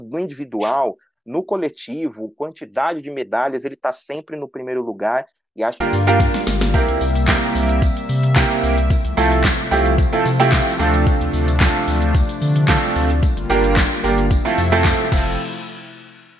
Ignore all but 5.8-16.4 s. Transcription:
Already playing: D3 G3 A#3 F4
5.80 A#3 D4 F4 G4 A#4, closed hi-hat, shaker
5.93 G2, open hi-hat, shaker
6.07 A#3 D4 F4 G4 A#4, closed hi-hat, shaker
6.20 kick, snare, shaker
6.34 snare, closed hi-hat, shaker
6.47 G1, snare, open hi-hat, shaker
6.61 snare, closed hi-hat, shaker
6.74 C3 A#3 C4 E4 G4 A#4 E5, kick, tambourine, shaker
6.88 C2, closed hi-hat, shaker
7.01 C2, open hi-hat, tambourine, shaker
7.15 closed hi-hat, tambourine, shaker
7.28 A#3 C4 E4 G4 A#4, kick, snare, clap, tambourine, shaker
7.43 closed hi-hat, shaker
7.55 C2, open hi-hat, tambourine, shaker
7.69 closed hi-hat, shaker
7.82 kick, tambourine, shaker
7.97 closed hi-hat, tambourine, shaker
8.09 C3, open hi-hat, tambourine, shaker
8.23 closed hi-hat, shaker
8.36 A#3 C4 E4 G4 A#4, kick, snare, clap, tambourine, shaker
8.51 closed hi-hat, tambourine, shaker
8.63 C2, open hi-hat, tambourine, shaker
8.78 closed hi-hat, shaker
8.90 F3 A3, kick, tambourine, shaker
9.05 C2, closed hi-hat, shaker
9.17 C2 A3 C4 E4 F4 A4, open hi-hat, tambourine, shaker
9.32 closed hi-hat, shaker
9.44 kick, snare, clap, tambourine, shaker
9.59 closed hi-hat, shaker
9.71 C2 A3 C4 E4 F4 G4, open hi-hat, tambourine, shaker
9.86 closed hi-hat, shaker
9.98 kick, tambourine, shaker
10.12 A3 C4 E4 F4 A4, closed hi-hat, shaker
10.25 C3, open hi-hat, tambourine, shaker
10.40 A3 C4 E4 F4 G4, closed hi-hat, tambourine, shaker
10.52 kick, snare, clap, tambourine, shaker
10.67 closed hi-hat, tambourine, shaker
10.79 D2 A3 C4 D4 F4 A4, open hi-hat, tambourine, shaker
10.94 closed hi-hat, shaker
11.07 kick, tambourine, shaker
11.21 D2, closed hi-hat, shaker
11.33 D2, open hi-hat, tambourine, shaker
11.48 closed hi-hat, tambourine, shaker
11.60 A3 C4 D4 F4 A4, kick, snare, clap, tambourine, shaker
11.75 closed hi-hat, shaker
11.88 D2, open hi-hat, tambourine, shaker
12.02 closed hi-hat, shaker
12.15 kick, tambourine, shaker
12.29 closed hi-hat, tambourine, shaker
12.42 D3, open hi-hat, tambourine, shaker
12.56 closed hi-hat, shaker
12.68 A3 C4 D4 F4 A4, kick, snare, clap, tambourine, shaker
12.83 closed hi-hat, shaker
12.96 D2, open hi-hat, tambourine, shaker
13.10 closed hi-hat, shaker
13.23 D3 G3 A#3 F4, kick, tambourine, shaker
13.37 G1, closed hi-hat, shaker
13.50 G1 A#3 D4 F4 G4 A#4, open hi-hat, tambourine, shaker
13.64 closed hi-hat, tambourine, shaker
13.77 kick, snare, clap, tambourine, shaker
13.91 closed hi-hat, shaker
14.03 G1 A#3 D4 F4 G4 A#4, open hi-hat, tambourine, shaker
14.18 closed hi-hat, shaker
14.31 C3 F3 A3 E5, kick, tambourine, shaker
14.45 A3 C4 E4 F4 A4, closed hi-hat, tambourine, shaker
14.58 F2, open hi-hat, tambourine, shaker
14.72 A3 C4 E4 F4 A4, closed hi-hat, shaker
14.85 kick, snare, clap, tambourine, shaker
14.99 closed hi-hat, shaker
15.12 F1 C3 F3 A3 C4 E4 F4 A4, kick, crash, tambourine

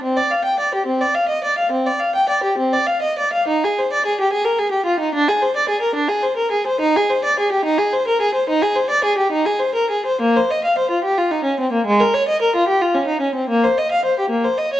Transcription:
0.03 C4
0.17 D5
0.31 F5
0.45 G5
0.60 D5
0.75 G4
0.86 C4
1.01 D5
1.15 F5
1.29 D#5
1.44 D5
1.58 F5
1.72 C4
1.86 D5
1.99 F5
2.15 G5
2.29 D5
2.43 G4
2.58 C4
2.73 D5
2.87 F5
3.02 D#5
3.19 D5
3.33 F5
3.48 D#4
3.64 G#4
3.79 C5
3.93 D5
4.06 G#4
4.21 G4
4.33 G#4
4.45 A#4
4.59 G#4
4.71 G4
4.86 F4
5.00 D#4
5.14 D4
5.28 G#4
5.42 C5
5.56 D5
5.69 G#4
5.81 A#4
5.95 D4
6.08 G#4
6.23 C5
6.37 A#4
6.51 G#4
6.67 C5
6.81 D#4
6.97 G#4
7.10 C5
7.24 D5
7.39 G#4
7.52 G4
7.65 D#4
7.78 G#4
7.93 C5
8.07 A#4
8.21 G#4
8.34 C5
8.49 D#4
8.62 G#4
8.76 C5
8.90 D5
9.04 G#4
9.18 G4
9.32 D#4
9.45 G#4
9.59 C5
9.75 A#4
9.90 G#4
10.06 C5
10.21 A#3
10.37 C5
10.51 D#5
10.64 F5
10.78 C5
10.91 F4
11.04 G4
11.18 F4
11.31 D#4
11.44 C#4
11.60 C4
11.72 A#3
11.86 G#3
12.00 A#4
12.14 C#5
12.28 D#5
12.42 A#4
12.56 F4
12.68 G4
12.82 F4
12.95 C#4
13.07 D#4
13.21 C#4
13.35 C4
13.49 A#3
13.64 C5
13.78 D#5
13.92 F5
14.05 C5
14.19 G4
14.30 A#3
14.44 C5
14.58 D#5
14.73 C#5

